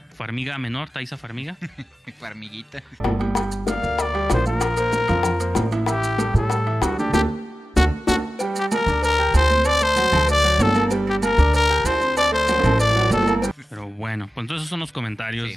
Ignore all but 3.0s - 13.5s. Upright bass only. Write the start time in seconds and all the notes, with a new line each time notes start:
3.04 G1
3.83 D2
4.30 A#1
5.09 F2
5.56 A1
6.34 A2
6.82 D2
7.13 D2
7.77 D2
8.08 D2
8.86 D2
9.34 D2
10.12 D2
10.58 G1
11.38 D2
11.84 D2
12.64 A1
13.10 G1